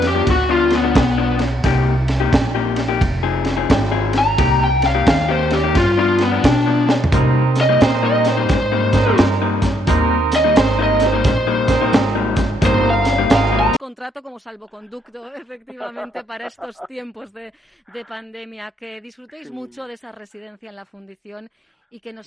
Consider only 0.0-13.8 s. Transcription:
Already playing: upright bass F2
0.02 snare, ride
0.07 lead electric guitar G4
0.15 clean electric guitar G2 F3 B3 D4
0.27 upright bass D2, lead electric guitar F#4, kick, ride
0.49 clean electric guitar G2 F3 B3 D4, lead electric guitar F4
0.70 snare, ride
0.75 lead electric guitar B3
0.83 clean electric guitar G2 F3 B3 D4
0.95 upright bass B1, lead electric guitar B3, kick, snare, ride
1.18 clean electric guitar G2 F3 B3 D4
1.39 snare, ride
1.64 upright bass C2, clean electric guitar C3 A#3 D#4 G4, kick, snare, ride
2.08 snare, ride
2.20 clean electric guitar C3 A#3 D#4 G4
2.33 upright bass A#1, muted clean electric guitar stroke, kick, snare, ride
2.55 clean electric guitar C3 A#3 D#4 G4
2.76 snare, ride
2.88 clean electric guitar C3 A#3 D#4 G4
3.01 upright bass F1, kick, ride
3.23 clean electric guitar F3 C4 D#4 G#4
3.45 snare, ride
3.57 clean electric guitar F3 C4 D#4 G#4
3.70 upright bass G#1, kick, snare, ride
3.92 clean electric guitar F3 C4 D#4 G#4
4.13 snare, ride
4.19 lead electric guitar A#5
4.38 upright bass C2, clean electric guitar C3 A#3 D#4 G4, kick, ride
4.64 lead electric guitar G5
4.82 snare, ride
4.86 lead electric guitar F5
4.95 clean electric guitar C3 A#3 D#4 G4
5.07 upright bass D#2, lead electric guitar F5, muted clean electric guitar stroke, kick, snare, ride
5.29 clean electric guitar C3 A#3 D#4 G4, lead electric guitar C5
5.50 lead electric guitar G4, snare, ride
5.63 clean electric guitar C3 A#3 D#4 G4
5.75 upright bass G2, lead electric guitar F4, kick, snare, ride
5.98 clean electric guitar G2 F3 B3 D4, lead electric guitar F4
6.18 snare, ride
6.22 lead electric guitar B3
6.32 clean electric guitar G2 F3 B3 D4
6.44 upright bass B2, lead electric guitar D4, kick, snare, ride
6.66 clean electric guitar G2 F3 B3 D4
6.89 snare
7.04 floor tom
7.12 upright bass C3, clean electric guitar C3 G3 A#3 D#4, horn section C4 D#4 A#4, kick, closed hi-hat
7.55 snare, closed hi-hat
7.61 lead electric guitar D#5
7.69 clean electric guitar C3 G3 A#3 D#4
7.81 upright bass A#2, horn section C4 D#4 A#4, lead electric guitar C5, muted clean electric guitar stroke, snare, closed hi-hat
8.03 clean electric guitar C3 G3 A#3 D#4, lead electric guitar D#5
8.25 snare, closed hi-hat
8.29 lead electric guitar C5
8.37 clean electric guitar C3 G3 A#3 D#4
8.49 upright bass G#2, kick, snare, closed hi-hat
8.54 lead electric guitar C5
8.72 clean electric guitar C3 G3 A#3 D#4
8.93 horn section C4 D#4 A#4, kick, snare, closed hi-hat
9.07 clean electric guitar C3 G3 A#3 D#4
9.18 upright bass G2, snare, closed hi-hat
9.42 clean electric guitar C3 G3 A#3 D#4
9.62 kick, snare, closed hi-hat
9.87 upright bass D#2, clean electric guitar C3 G3 A#3 D#4, horn section C4 D#4 A#4, kick, closed hi-hat
10.32 snare, closed hi-hat
10.36 lead electric guitar D#5
10.44 clean electric guitar C3 G3 A#3 D#4
10.56 upright bass G#1, horn section C4 D#4 A#4, lead electric guitar C5, muted clean electric guitar stroke, snare, closed hi-hat
10.79 clean electric guitar C3 G3 A#3 D#4
10.83 lead electric guitar D#5
11.00 snare, closed hi-hat
11.07 lead electric guitar C5
11.12 clean electric guitar C3 G3 A#3 D#4
11.24 upright bass A#1, kick, snare, closed hi-hat
11.28 lead electric guitar C5
11.47 clean electric guitar C3 G3 A#3 D#4
11.68 horn section C4 D#4 A#4, kick, snare, closed hi-hat
11.81 clean electric guitar C3 G3 A#3 D#4
11.93 upright bass G#1, snare, closed hi-hat
12.15 clean electric guitar C3 G3 A#3 D#4
12.36 kick, snare, closed hi-hat
12.62 upright bass G1, clean electric guitar C3 G3 A#3 D#4, horn section C4 D#4 A#4, kick, closed hi-hat
12.66 lead electric guitar C5
12.90 lead electric guitar F5
13.05 snare, closed hi-hat
13.18 clean electric guitar C3 G3 A#3 D#4
13.30 upright bass G#1, horn section C4 D#4 A#4, muted clean electric guitar stroke, snare, closed hi-hat
13.36 lead electric guitar F5
13.52 clean electric guitar C3 G3 A#3 D#4
13.60 lead electric guitar A#5
13.73 closed hi-hat

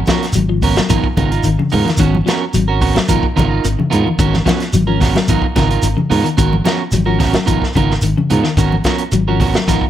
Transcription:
0.06 clean electric guitar F3 B3 C#4 F#4 A#4, kick, snare, closed hi-hat, high conga, shekere
0.22 snare, closed hi-hat
0.33 clean electric guitar F#3, closed hi-hat, shekere
0.37 fingered electric bass G#1
0.49 clean electric guitar F3
0.62 clean electric guitar B3 C#4 A#4, kick, open hi-hat, low conga, shekere
0.76 clean electric guitar F#3, snare, closed hi-hat
0.89 fingered electric bass G#1, clean electric guitar F3 B3 D#4 F4 A#4, kick, closed hi-hat, shekere
1.04 kick
1.17 fingered electric bass G#1, clean electric guitar C#3 B3 D#4 F4 A#4, kick, closed hi-hat, high conga, shekere
1.31 clean electric guitar D#4 F4 A#4, closed hi-hat
1.43 fingered electric bass G#1, clean electric guitar D#3, closed hi-hat, shekere
1.59 clean electric guitar C#3, high conga
1.70 clean electric guitar B3 D#4 F4 A#4, open hi-hat, low conga, shekere
1.74 fingered electric bass G#2
1.85 clean electric guitar D#3, snare, closed hi-hat, high conga
1.97 fingered electric bass G#1, clean electric guitar D#3 B3 C#4 F#4, muted clean electric guitar stroke, kick, closed hi-hat, shekere
2.15 high conga
2.26 clean electric guitar F3 B3 C#4 F#4 A#4, snare, closed hi-hat, high conga, shekere
2.54 fingered electric bass G#1, clean electric guitar F#3, closed hi-hat, shekere
2.68 clean electric guitar C#4 F#4 A#4
2.81 clean electric guitar B3 C#4 F#4 A#4, kick, open hi-hat, low conga, shekere
2.95 clean electric guitar F#3, snare, closed hi-hat
3.08 fingered electric bass G#1, clean electric guitar F3 B3 D#4 F4 A#4, kick, closed hi-hat, shekere
3.23 muted fingered electric bass stroke, kick
3.36 fingered electric bass G#1, clean electric guitar C#3 B3 D#4 F4 A#4, kick, closed hi-hat, high conga, shekere
3.49 clean electric guitar D#4 F4 A#4
3.64 fingered electric bass G#1, clean electric guitar D#3, closed hi-hat, shekere
3.79 clean electric guitar C#3, high conga
3.90 fingered electric bass G#2, clean electric guitar B3 D#4 F4 A#4, closed hi-hat, low conga, shekere
4.05 clean electric guitar D#3, high conga
4.19 fingered electric bass G#1, clean electric guitar D#3 B3 C#4 F#4 A#4, kick, closed hi-hat, shekere
4.34 snare, high conga
4.45 clean electric guitar F3 B3 C#4 F#4, kick, snare, closed hi-hat, high conga, shekere
4.60 snare, closed hi-hat
4.73 fingered electric bass G#1, clean electric guitar F#3, closed hi-hat, high conga, shekere
4.87 clean electric guitar F3 C#4 A#4, muted clean electric guitar stroke
5.00 clean electric guitar B3 C#4 F#4 A#4, kick, snare, open hi-hat, low conga, shekere
5.15 clean electric guitar F#3, snare, closed hi-hat
5.28 fingered electric bass G#1, clean electric guitar F3 B3 D#4 F4 A#4, kick, closed hi-hat, shekere
5.42 kick
5.56 fingered electric bass G#1, clean electric guitar C#3 B3 D#4 F4 A#4, kick, snare, closed hi-hat, high conga, shekere
5.70 clean electric guitar D#4 F4 A#4, closed hi-hat
5.82 fingered electric bass G#1, clean electric guitar D#3, closed hi-hat, shekere
5.97 clean electric guitar C#3, high conga
6.10 fingered electric bass G#2, clean electric guitar B3 D#4 F4 A#4, open hi-hat, low conga, shekere
6.24 clean electric guitar D#3, closed hi-hat
6.37 fingered electric bass G#1, clean electric guitar D#3 B3 F#4 A#4, muted clean electric guitar stroke, kick, closed hi-hat, shekere
6.53 high conga
6.65 clean electric guitar F3 B3 C#4 F#4 A#4, snare, closed hi-hat, high conga, shekere
6.92 fingered electric bass G#1, clean electric guitar F#3, closed hi-hat, high conga, shekere
7.06 clean electric guitar F3 C#4 F#4 A#4
7.19 clean electric guitar B3 C#4 F#4 A#4, kick, snare, open hi-hat, low conga, shekere
7.33 clean electric guitar F#3, snare, closed hi-hat
7.46 fingered electric bass G#1, clean electric guitar F3 B3 D#4 F4 A#4, kick, closed hi-hat, shekere
7.62 muted fingered electric bass stroke, kick, snare
7.73 fingered electric bass G#1, clean electric guitar C#3 B3 D#4 F4 A#4, kick, closed hi-hat, high conga, shekere
7.91 snare
8.02 fingered electric bass G#1, clean electric guitar D#3, closed hi-hat, shekere
8.17 clean electric guitar C#3, high conga
8.30 fingered electric bass G#2, clean electric guitar B3 D#4 F4 A#4, closed hi-hat, low conga, shekere
8.44 clean electric guitar D#3, snare
8.57 fingered electric bass G#1, clean electric guitar D#3 B3 C#4 F#4 A#4, kick, closed hi-hat, shekere
8.72 high conga
8.84 clean electric guitar F3 B3 C#4 F#4 A#4, kick, snare, closed hi-hat, high conga, shekere
8.98 closed hi-hat
9.12 fingered electric bass G#1, clean electric guitar F#3, closed hi-hat, shekere
9.28 clean electric guitar F3 C#4 F#4 A#4
9.40 clean electric guitar B3 C#4 F#4 A#4, kick, open hi-hat, low conga, shekere
9.54 clean electric guitar F#3, snare, closed hi-hat
9.68 fingered electric bass G#1, clean electric guitar F3 B3 D#4 F4 A#4, kick, snare, closed hi-hat, shekere
9.81 kick

